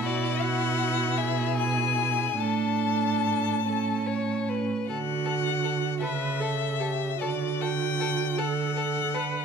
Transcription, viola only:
X:1
M:6/8
L:1/16
Q:3/8=51
K:D
V:1 name="Viola"
E12 | D6 C4- C z | F6 B2 A2 G2 | F6 A2 A2 B2 |]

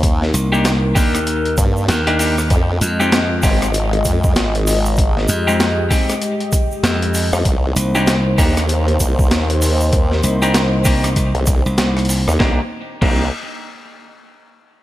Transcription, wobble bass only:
X:1
M:4/4
L:1/16
Q:"Swing 16ths" 1/4=97
K:Cm
V:1 name="Wobble bass" clef=bass
E,,2 z8 G,,2 z4 | F,,2 z4 A,,,4 F,,2 A,,,4- | A,,,2 z12 z F,, | C,,2 z4 E,,4 C,,2 E,,4- |
E,,2 z6 z C,,2 z4 E,, | C,, z3 C,,2 z8 z2 |]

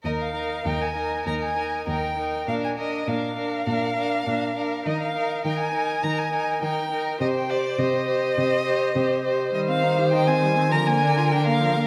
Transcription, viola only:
X:1
M:4/4
L:1/16
Q:1/4=101
K:Eb
V:1 name="Viola"
E2 E2 E2 E2 E2 E2 E2 E2 | D2 D2 D2 D2 D2 D2 D2 D2 | E2 E2 E2 E2 E2 E2 E2 E2 | G2 G2 G2 G2 G2 G2 G2 G2 |
G, C E G E C G, C F, B, D F D B, F, B, |]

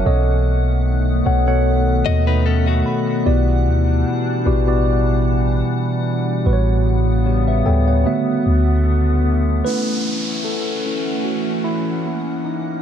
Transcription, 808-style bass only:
X:1
M:4/4
L:1/8
Q:"Swing 16ths" 1/4=75
K:F#phr
V:1 name="808-style bass" clef=bass
B,,,3 B,,,2 ^D,,2 z | B,,, D,, z A,,,3 z2 | A,,,3 D,, z D,,3 | z8 |]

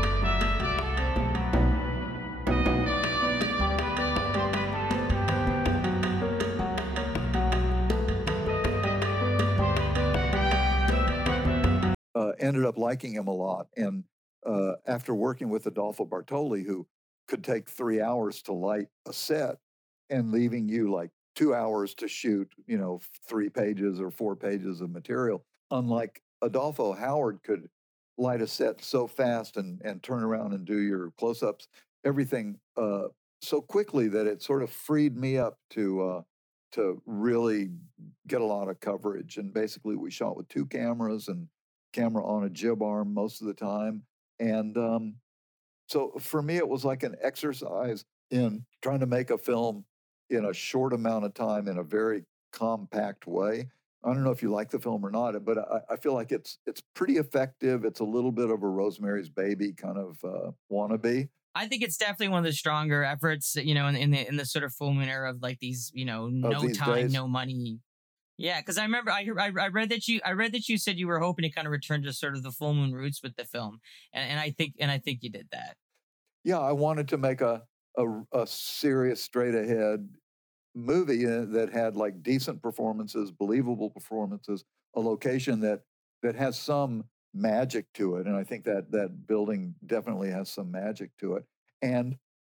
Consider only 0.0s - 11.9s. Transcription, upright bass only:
X:1
M:4/4
L:1/8
Q:1/4=160
K:G
V:1 name="Upright bass" clef=bass
F,,,3 C,,3 B,,,2 | B,,, z4 B,,, B,,, z | z3 D,,3 G,,,2- | G,,,3 G,,2 G,, F,,2- |
F,,3 ^C,,3 B,,,2- | B,,,3 F,,2 F,, G,,2- | G,,3 D,,3 C,,2- | C,,3 E,,2 E,, F,,2 |]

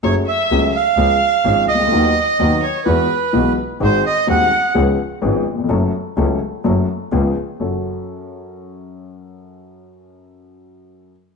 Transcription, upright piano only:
X:1
M:4/4
L:1/16
Q:1/4=127
K:F#m
V:1 name="Upright piano" clef=bass
[F,,F,A,CG]2 z2 [C,,C,F,A,CG]2 z2 [C,,C,^E,G,CG]2 z2 [G,,,G,,E,G,CG]2 z/2 ^B,,,/2 C,,/2 D,,/2 | [^D,,^D,F,B,F]2 z2 [D,,D,F,B,F]2 z2 [E,,E,G,B,F]2 z2 [B,,,B,,E,G,B,F]2 z2 | [G,,,G,,^D,G,^B,F]2 z2 [^D,,,^D,,D,G,B,F]2 z2 [C,,C,^E,=B,CG]2 z2 [G,,,G,,E,B,CG]2 z/2 D,,/2 =E,,/2 ^E,,/2 | [F,,F,A,CA]2 z2 [C,,C,F,A,CA]2 z2 [F,,F,A,CA]2 z2 [C,,C,^E,B,CG]2 z2 |
[F,,CFA]16- | [F,,CFA]16 |]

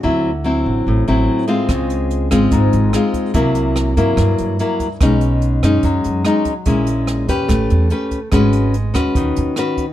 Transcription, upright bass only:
X:1
M:4/4
L:1/8
Q:1/4=145
K:C#dor
V:1 name="Upright bass" clef=bass
=D,,3 =A,,, A,,, A,,, z2 | C,,3 G,,, G,,, G,,, z2 | =C,,3 =G,, G,, G,, z2 | B,,,3 F,, F,, F,, z2 |
A,,,3 E,, =A,,, E,, z2 | G,,,3 D,, D,, D,, z2 |]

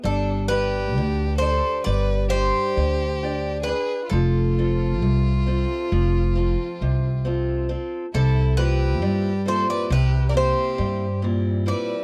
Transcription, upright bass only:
X:1
M:9/8
L:1/8
Q:3/8=45
K:none
V:1 name="Upright bass" clef=bass
G,,,2 D,,2 G,,,2 D,,3 | F,,,2 C,,2 F,,,2 C,,3 | C,,2 G,,2 C,,2 G,,3 |]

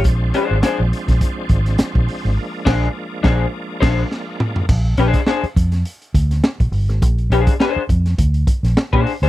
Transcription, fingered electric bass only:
X:1
M:4/4
L:1/16
Q:"Swing 16ths" 1/4=103
K:Bbmix
V:1 name="Fingered electric bass" clef=bass
B,,,2 z A,,, z B,,, z B,,, z2 A,,,2 z B,,, z A,,, | z2 B,,,2 z2 B,,,2 z2 B,,,2 z4 | B,,,2 B,,, z3 F,,2 z2 D,,2 z B,,, G,,, A,,, | B,,,2 B,,, z3 F,,2 D,,2 z B,,, z B,, z D,, |]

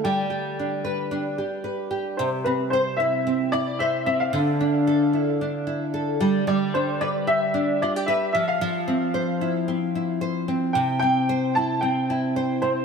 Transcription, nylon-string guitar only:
X:1
M:4/4
L:1/16
Q:"Swing 16ths" 1/4=112
K:C
V:1 name="Nylon-string guitar"
G,2 G2 D2 B2 D2 G2 B2 G2 | C,2 C2 c2 E2 C2 E2 c2 C2 | D,2 D2 A2 E2 D2 E2 A2 G,2 | G,2 D2 B2 G2 D2 F G B2 F,2 |
F,2 C2 c2 E2 C2 E2 c2 C2 | C,2 C2 c2 E2 C2 E2 c2 C2 |]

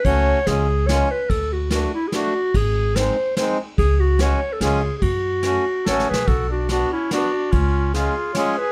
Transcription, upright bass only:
X:1
M:3/4
L:1/8
Q:"Swing" 1/4=144
K:C#phr
V:1 name="Upright bass" clef=bass
C,,2 C,,4 | D,,4 z2 | G,,,4 z2 | C,,4 C,,2 |
F,,4 A,,, B,,, | B,,,4 z2 | C,,4 z2 |]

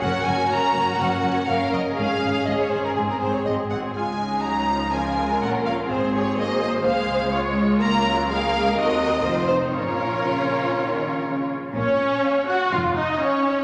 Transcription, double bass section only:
X:1
M:4/4
L:1/8
Q:1/4=124
K:Db
V:1 name="Double bass section" clef=bass
G,,, G,,, G,,, G,,, G,,, G,,, G,,, G,,, | A,,, A,,, A,,, A,,, A,,, A,,, A,,, A,,, | D,,6 B,,,2 | A,,,4 D,,4 |
[K:Bbm] D,,4 E,,2 F,,,2 | B,,,6- B,,, z | B,,,2 z2 F,,,2 z2 |]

